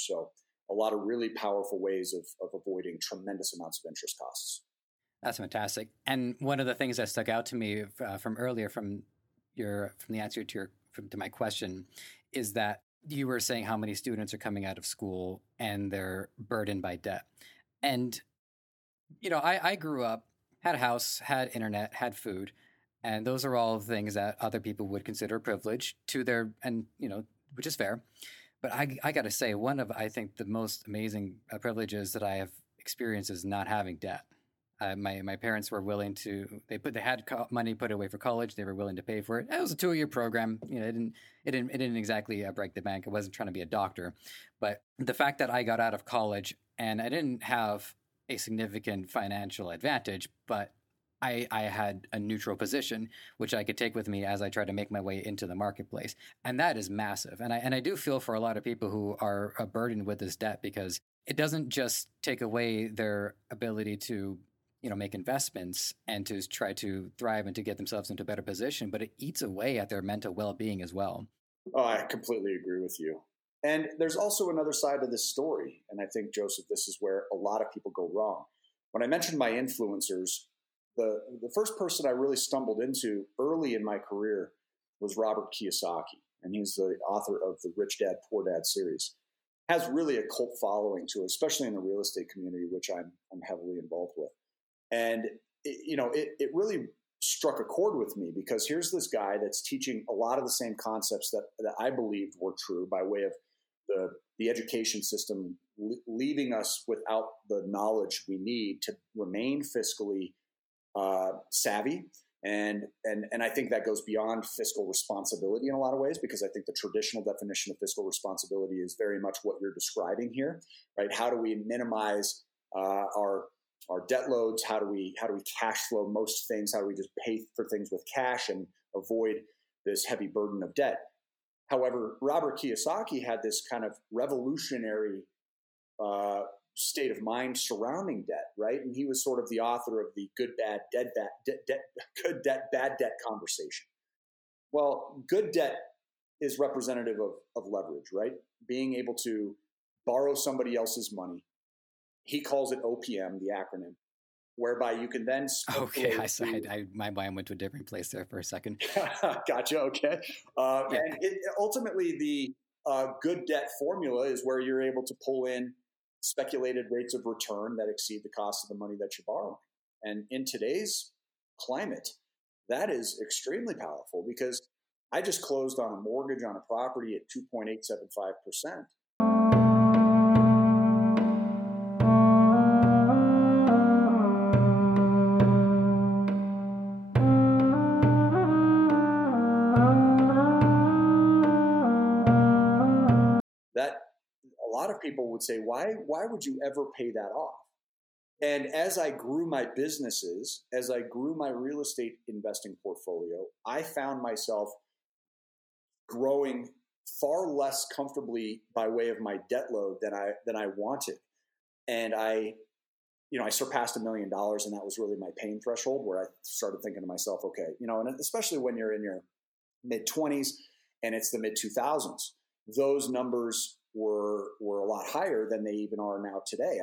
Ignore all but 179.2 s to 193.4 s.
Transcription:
Already playing: duduk G3 A3
179.52 frame drum
179.94 frame drum
180.35 frame drum
181.17 frame drum
181.97 duduk A3, frame drum
182.53 duduk A#3
182.83 frame drum
183.11 duduk C4
183.67 duduk A#3, frame drum
184.09 duduk G3
184.53 frame drum
184.96 frame drum
185.40 frame drum
186.28 frame drum
187.15 duduk G3 C4, frame drum
187.60 frame drum
187.73 duduk D4
188.02 frame drum
188.31 duduk D#4
188.35 duduk F#4
188.45 duduk D#4
188.89 duduk D4, frame drum
189.26 duduk C4
189.32 duduk A#3
189.74 duduk C4, frame drum
190.19 frame drum
190.31 duduk D4
190.61 frame drum
190.88 duduk D#4
191.43 duduk D4, frame drum
191.84 duduk A#3
192.24 duduk A#3, frame drum
192.80 duduk C4
193.07 duduk A#3, frame drum

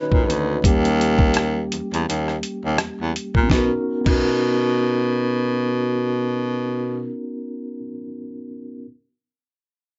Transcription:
Already playing: tine electric piano D#4 F#4 B4 C#5 D#5
0.12 baritone saxophone A#2, kick
0.30 baritone saxophone D2, closed hi-hat
0.64 baritone saxophone D#2, tine electric piano G3 A#3 C#4 G4, kick, closed hi-hat
0.85 closed hi-hat
1.01 closed hi-hat
1.19 kick
1.34 cross-stick, closed hi-hat
1.72 baritone saxophone E2, closed hi-hat
1.93 baritone saxophone E2, closed hi-hat
2.09 baritone saxophone D#2, closed hi-hat
2.28 cross-stick
2.43 closed hi-hat
2.65 baritone saxophone D#2
2.78 baritone saxophone E2, cross-stick, closed hi-hat
3.01 baritone saxophone E2
3.16 closed hi-hat
3.35 baritone saxophone A#2, kick
3.43 tine electric piano B3 C#4
3.50 baritone saxophone B2, tine electric piano D#4, kick, snare
3.54 tine electric piano F#4 A#4
4.01 tine electric piano B3 C#4
4.06 baritone saxophone B2, tine electric piano D#4, kick, crash
4.11 tine electric piano F#4 A#4

